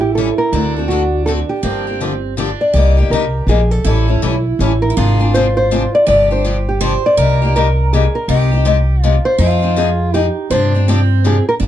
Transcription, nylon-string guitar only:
0.01 G4
0.15 A4
0.38 A#4
0.88 F#4
1.26 A4
1.49 G4
2.61 D5
3.11 A#4
3.49 G#4
3.71 A4
4.82 A#4
5.34 C5
5.57 C5
5.95 D5
6.08 D5
6.32 C5
6.69 G4
7.06 D5
7.56 A#4
7.93 G#4
8.15 A#4
9.25 C5
9.78 G#4
10.14 G4
10.51 C5
11.26 G#4
11.49 A#4
11.62 F4

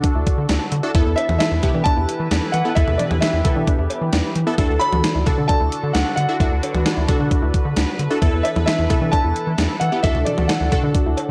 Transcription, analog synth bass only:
0.15 D2
0.38 D3
0.49 D2
0.72 D3
0.95 E2
1.06 E2
1.29 E2
1.52 E2
1.74 E3
1.97 E2
2.20 E3
2.31 E2
2.54 E3
2.77 E2
2.88 E2
3.11 E2
3.33 E2
3.56 E3
3.79 E2
4.01 E3
4.13 E2
4.36 E3
4.58 D2
4.70 D2
4.92 D2
5.15 D2
5.38 D3
5.61 D2
5.83 D3
5.95 D2
6.17 D3
6.40 D2
6.52 D2
6.74 D2
6.97 D2
7.20 D3
7.42 D2
7.65 D3
7.77 D2
7.99 D3
8.22 E2
8.33 E2
8.56 E2
8.79 E2
9.02 E3
9.24 E2
9.47 E3
9.58 E2
9.81 E3
10.04 D2
10.15 D2
10.38 D2
10.61 D2
10.83 D3
11.06 D2

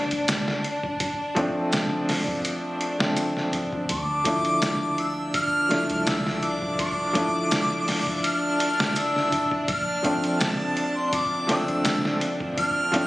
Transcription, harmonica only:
3.91 D6
4.99 E6
5.35 F6
6.07 E6
6.43 D6
6.79 D6
8.24 F6
8.96 E6
9.69 F6
10.41 A5
10.96 C6
11.14 D6
11.50 E6
12.59 F6

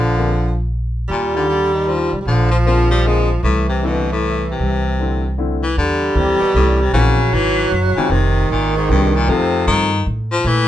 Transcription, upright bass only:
Already playing: A#1
1.09 D#2
2.12 C2
2.25 A#1
3.43 C2
4.59 C2
5.77 E2
6.15 D2
6.40 muted upright bass stroke
6.54 C2
6.93 A#1
7.32 G#1
7.71 F#1
7.97 muted upright bass stroke
8.09 F1
8.50 G#1
8.89 C2
9.28 F2
9.67 G2
10.06 A2
10.44 A#2

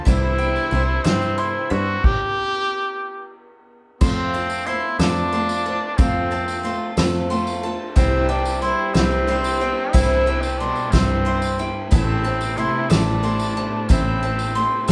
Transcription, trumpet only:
0.07 E4
1.05 C4
1.39 E4
1.71 F#4
2.04 G4
4.01 C4
4.67 E4
4.99 D4
5.97 C4
7.96 C4
8.29 D4
8.62 E4
8.94 C4
9.92 E4
10.41 C4
10.58 D4
10.91 C4
11.90 C4
12.57 E4
12.90 D4
13.89 C4

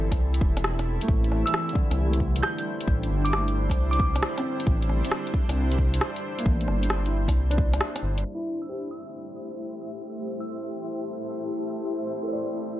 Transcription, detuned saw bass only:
Already playing: G1
0.12 C2
0.41 E1
1.08 A1
1.91 C2
2.87 A1
3.10 G1
3.70 C2
4.67 A1
5.49 C2
6.46 A1
6.68 G1
7.28 C2
8.03 G1

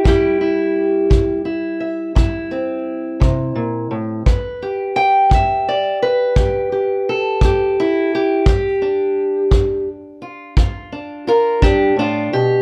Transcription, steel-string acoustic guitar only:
0.04 C3 G3 E4 G4
0.41 E4
1.10 C3
1.45 E4
1.80 E5
2.15 C3 E4
2.51 C4
3.20 C3
3.55 A#2
3.91 A2
4.26 G2 B4
4.62 G4
4.96 G5
5.30 G2
5.34 E5
5.68 D5
6.02 B4
6.36 G2 G4
6.72 G4
7.09 A4
7.41 G2 G4
7.80 E4
8.15 G4
8.46 G2 G4
8.82 D4
9.51 G2
10.22 F4
10.57 G2 F4
10.92 D4
11.27 F4 A#4
11.62 G2 D4 G4
11.97 A2 D4 F4
12.33 B2 G4

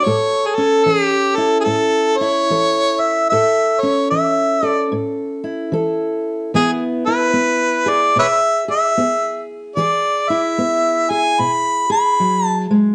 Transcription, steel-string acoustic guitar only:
Already playing: A3
0.06 A2 A4
0.58 C#4
0.86 E3
1.38 E4
1.66 A2
2.21 E4
2.50 E3 A4
3.32 A2 A4
3.83 C#4
4.11 E3
4.63 A4
4.92 A2
5.44 E4
5.72 E3 A4
6.54 E3 B3 E4
7.07 E4
7.33 B3
7.86 G#4
8.16 B2
8.68 G#4
8.97 B3 G#4
9.77 E3 G#4
10.30 E4
10.58 B3
11.10 G#4
11.39 B2
11.90 G#4
12.20 F#3
12.71 G#3

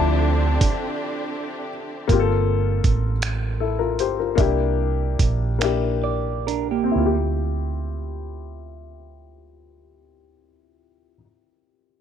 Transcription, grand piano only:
Already playing: F3 C4 E4 A5
2.08 A#3 C4 F4
2.13 G4
2.20 A4
3.60 E4 A4
3.79 F4 A#4
4.00 G4 C5
4.19 F4 A#4
4.35 A#3 D4 E4
4.41 G4
5.59 A#3 D4 E4
5.64 G4
6.84 C4
6.91 E4
6.98 F4
7.06 G4

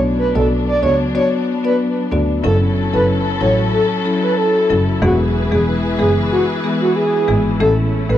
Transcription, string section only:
Already playing: F#3 B3 D4
2.44 F#3 C#4 E4 A4
5.02 E3 G#4 B4
7.60 A3 C#4

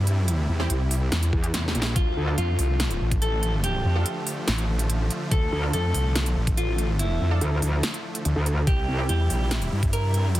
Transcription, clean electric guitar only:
1.96 F4
2.38 F4
3.22 A4
3.64 G4
5.32 A4
5.74 A4
6.57 F4
6.99 E4
8.67 G4
9.09 G4
9.93 A#4

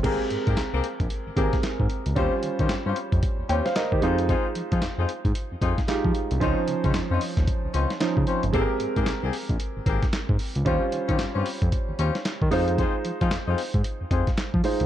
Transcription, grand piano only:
0.03 G#3 C4 G4 A#4
1.36 G#3 C4 G4 G#4
1.44 A#4
2.15 G3 C#4 F4 C5
3.49 C#5 G5
3.65 C5 F5
3.76 A#4 D#5
3.92 G4 C5
4.01 G#3 D#4 F4 C5
5.88 G#3 D#4 F4 G4
6.40 F3 C#4 D#4 C5
8.00 F3 C#4 D#4 C5
8.53 G#3 C4 G4 A4
8.61 A#4
10.65 G3 C#4 F4 C5
12.51 G#3 D#4 F4 C5
14.64 G#3 D#4 F4 C5

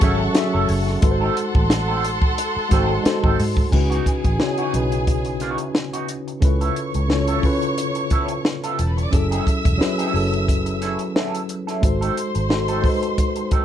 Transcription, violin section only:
Already playing: A4 F#5 C#6
1.03 A4 F#5 C6
3.72 G#4 G#5
6.42 C#5 C#6
8.63 F4 F5
8.72 G4 G5
8.79 A4 A5
8.88 B4 B5
8.97 C#5 C#6
9.05 D5 D6
9.13 E5 E6
11.83 C5 C6

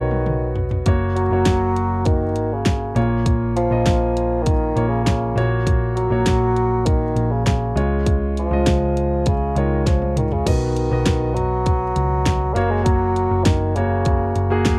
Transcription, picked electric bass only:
Already playing: B1
0.86 F#1
1.31 F#1
1.46 F#1
2.36 G#1
2.96 A#1
3.71 A#1
3.86 A#1
4.76 A#1
5.36 A#1
6.11 A#1
6.27 A#1
7.16 A#1
7.76 C#2
8.51 C#2
8.67 C#2
9.56 C#2
10.47 B1
10.91 B1
11.06 B1
11.96 C#2
12.55 F#1
13.31 F#1
13.46 F#1
14.36 F#1

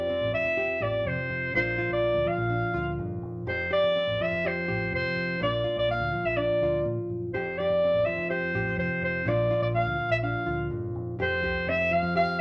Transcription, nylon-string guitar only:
Already playing: F2 F3 G4
0.09 C4
0.33 F3
0.57 G4
0.81 G4
1.06 C3
1.54 A#2 F3 A#3 D4 F4
1.78 F4
2.02 A#3
2.25 F3
2.50 D4
2.74 F4
2.98 F2
3.47 F2 G4
3.71 G4
3.96 C4
4.21 F3
4.45 G4
4.68 G4
4.92 C3
5.40 A#2 A#3 D4 F4, muted nylon-string guitar stroke
5.64 F4
5.89 A#3
6.13 F3
6.37 D4
6.63 F4
7.34 F2 G4
7.60 G4
7.84 C4
8.06 F3
8.30 G4
8.55 G4
8.78 C3
9.25 A#2 F3 A#3 D4 F4
9.51 F4
9.75 A#3
9.97 F3
10.23 D4
10.46 F4
10.70 F2
11.19 F2 G4
11.44 G4
11.69 C4
11.91 F3
12.15 G4

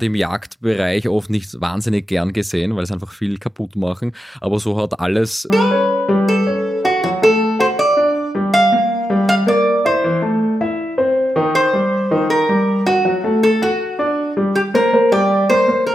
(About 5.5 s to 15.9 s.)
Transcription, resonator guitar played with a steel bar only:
5.52 B4
6.28 A4
6.85 F#4
7.04 F#4
7.23 A4
7.60 C5
7.79 D5
8.54 F5
9.29 F5
9.48 D5
9.86 C5
11.55 C5
12.30 A#4
12.86 F#4
13.43 A4
13.63 F#4
14.55 G4
14.75 A#4
15.12 D5
15.49 C5
15.87 A#4

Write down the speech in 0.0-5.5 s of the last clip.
im Jagdbereich oft nicht wahnsinnig gern gesehen, weil sie einfach viel kaputt machen. Aber so hat alles